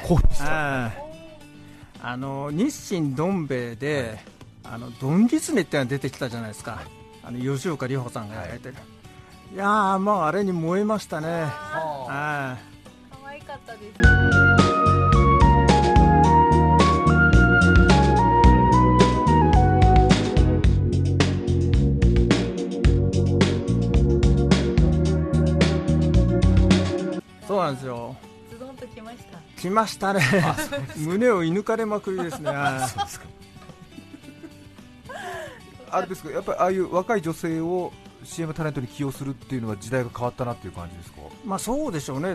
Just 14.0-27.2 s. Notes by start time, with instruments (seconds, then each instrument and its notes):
Already playing: tonewheel organ F#3 A#3 C#4 F4 A#4, ambient pad F#3 C#4 A#4 F5
14.03 fingered electric bass F#1, steel-string acoustic guitar F#3 A#3 C#4 F4, soft synth lead F#6, kick, closed hi-hat
14.31 fingered electric bass F#1, steel-string acoustic guitar F#3 A#3 C#4 F4, soft synth lead F6, closed hi-hat
14.44 steel-string acoustic guitar A#3 C#4 F4
14.58 steel-string acoustic guitar F#3 A#3 C#4 F4, soft synth lead D#6, snare, closed hi-hat
14.71 closed hi-hat
14.85 fingered electric bass F#1, steel-string acoustic guitar F#3 A#3 C#4 F4, closed hi-hat
15.00 steel-string acoustic guitar A#3 C#4 F4
15.12 fingered electric bass C#2, soft synth lead C#6, kick, closed hi-hat
15.40 fingered electric bass C#2, steel-string acoustic guitar F#3 A#3 C#4 F4, soft synth lead A#5, kick, closed hi-hat
15.54 steel-string acoustic guitar A#3 C#4 F4
15.68 steel-string acoustic guitar F#3 A#3 C#4 F4, soft synth lead G#5, snare, closed hi-hat
15.82 steel-string acoustic guitar A#3 C#4 F4, snare, closed hi-hat
15.94 fingered electric bass D#2, steel-string acoustic guitar D#3 F#3 C#4, tonewheel organ F#3 C#4 D#4 F4, ambient pad D#4 C#5, kick, closed hi-hat
15.98 steel-string acoustic guitar F4, tonewheel organ A#4
16.09 steel-string acoustic guitar F#3 C#4 F4
16.23 steel-string acoustic guitar D#3 F#3 C#4 F4, soft synth lead A#5, closed hi-hat
16.50 fingered electric bass D#2, steel-string acoustic guitar D#3 F#3 C#4 F4, closed hi-hat
16.64 steel-string acoustic guitar F#3 C#4 F4
16.77 steel-string acoustic guitar D#3 F#3 C#4 F4, soft synth lead C#6, snare, closed hi-hat
16.93 closed hi-hat
17.05 fingered electric bass D#2, steel-string acoustic guitar D#3 F#3 C#4 F4, closed hi-hat
17.10 soft synth lead F6
17.20 steel-string acoustic guitar F#3 C#4 F4
17.33 fingered electric bass A#1, kick, closed hi-hat
17.61 fingered electric bass F2, steel-string acoustic guitar D#3 F#3 C#4 F4, closed hi-hat
17.75 steel-string acoustic guitar F#3 C#4 F4, kick
17.88 fingered electric bass C#2, steel-string acoustic guitar D#3 F#3 C#4 F4, soft synth lead G#5, snare, closed hi-hat
18.02 steel-string acoustic guitar F#3 C#4 F4, snare, closed hi-hat
18.16 fingered electric bass A#1, steel-string acoustic guitar D#3 F#3 C#4 F4, soft synth lead A#5, closed hi-hat
18.30 steel-string acoustic guitar F#3 C#4 F4
18.42 fingered electric bass B1, steel-string acoustic guitar B2 G#3 D#4 F#4, tonewheel organ G#3 B3 D#4 F#4, ambient pad G#4 B4 F#5, kick, closed hi-hat
18.48 tonewheel organ B4
18.71 fingered electric bass B1, steel-string acoustic guitar B2 G#3 D#4 F#4, soft synth lead B5, closed hi-hat
18.85 steel-string acoustic guitar G#3 D#4 F#4
18.98 steel-string acoustic guitar B2 G#3 D#4 F#4, snare, closed hi-hat
19.12 closed hi-hat
19.26 fingered electric bass D#2, steel-string acoustic guitar B2 G#3 D#4 F#4, soft synth lead A#5, closed hi-hat
19.39 steel-string acoustic guitar G#3 D#4 F#4, soft synth lead G#5
19.53 fingered electric bass F#1, soft synth lead F#5, kick, closed hi-hat
19.80 fingered electric bass G#1, steel-string acoustic guitar B2 G#3 D#4 F#4, kick, closed hi-hat
19.95 steel-string acoustic guitar G#3 D#4 F#4, kick
20.08 steel-string acoustic guitar B2 G#3 D#4 F#4, snare, closed hi-hat
20.22 steel-string acoustic guitar G#3 D#4 F#4, snare, closed hi-hat
20.36 fingered electric bass F1, steel-string acoustic guitar B2 G#3 D#4 F#4, kick, closed hi-hat
20.63 fingered electric bass F#1, tonewheel organ F#3 C#4 F4, steel-string acoustic guitar F#3 A#3 C#4 F4, kick, closed hi-hat
20.68 tonewheel organ A#4
20.90 fingered electric bass F#1, steel-string acoustic guitar F#3 A#3 C#4 F4, closed hi-hat
21.05 steel-string acoustic guitar A#3 C#4 F4, closed hi-hat
21.20 steel-string acoustic guitar F#3 A#3 C#4 F4, snare
21.33 closed hi-hat
21.47 fingered electric bass F1, closed hi-hat
21.60 steel-string acoustic guitar A#3 C#4 F4, closed hi-hat
21.74 fingered electric bass C#2, kick, closed hi-hat
21.88 steel-string acoustic guitar A#3 C#4 F4
22.02 fingered electric bass A#1, steel-string acoustic guitar F#3 A#3 C#4 F4, kick, closed hi-hat
22.16 kick, closed hi-hat
22.30 steel-string acoustic guitar F#3 A#3 C#4 F4, snare
22.57 steel-string acoustic guitar F#3 A#3 C#4 F4, closed hi-hat
22.70 steel-string acoustic guitar A#3 C#4 F4, closed hi-hat
22.84 fingered electric bass F#1, steel-string acoustic guitar F#3 A#3 C#4 F4, kick, closed hi-hat
23.12 fingered electric bass F#1, steel-string acoustic guitar F#3 A#3 C#4 F4, closed hi-hat
23.26 steel-string acoustic guitar A#3 C#4 F4, closed hi-hat
23.39 steel-string acoustic guitar F#3 A#3 C#4 F4, snare
23.53 closed hi-hat
23.68 fingered electric bass A#1, closed hi-hat
23.80 steel-string acoustic guitar A#3 C#4 F4, closed hi-hat
23.94 fingered electric bass C#2, kick, closed hi-hat
24.08 steel-string acoustic guitar A#3 C#4 F4, closed hi-hat
24.21 fingered electric bass C#2, steel-string acoustic guitar F#3 A#3 C#4 F4, kick, closed hi-hat
24.35 steel-string acoustic guitar A#3 C#4 F4, closed hi-hat
24.49 steel-string acoustic guitar F#3 A#3 C#4 F4, snare
24.64 closed hi-hat
24.75 fingered electric bass D#2, steel-string acoustic guitar D#3 F#3 C#4, tonewheel organ F#3 D#4 F4, kick, closed hi-hat
24.79 steel-string acoustic guitar F4, tonewheel organ B4
24.87 steel-string acoustic guitar F4, tonewheel organ C#5
24.92 steel-string acoustic guitar F#3 C#4, closed hi-hat
25.05 steel-string acoustic guitar D#3 F#3 C#4 F4, closed hi-hat
25.33 fingered electric bass D#2, steel-string acoustic guitar D#3 F#3 C#4 F4, closed hi-hat
25.45 steel-string acoustic guitar F#3 C#4 F4, closed hi-hat
25.60 steel-string acoustic guitar D#3 F#3 C#4 F4, snare
25.88 fingered electric bass D#2, closed hi-hat
26.01 closed hi-hat
26.14 fingered electric bass A#1, kick, closed hi-hat
26.28 steel-string acoustic guitar F#3 C#4 F4, closed hi-hat
26.42 fingered electric bass F#2, steel-string acoustic guitar D#3 F#3 C#4 F4, kick, closed hi-hat
26.56 kick, closed hi-hat
26.69 steel-string acoustic guitar D#3 F#3 C#4 F4, snare
26.83 snare, closed hi-hat
26.97 steel-string acoustic guitar D#3 F#3 C#4 F4, closed hi-hat
27.11 steel-string acoustic guitar F#3 C#4 F4, closed hi-hat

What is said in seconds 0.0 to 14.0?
興奮したはいあの、日清どん兵衛で、あの、ドンギツネってのが出てきたじゃないですか。あの、吉岡里帆さんがやられてる。い、やー、まあ、あれに燃えましたね。はい可愛かったで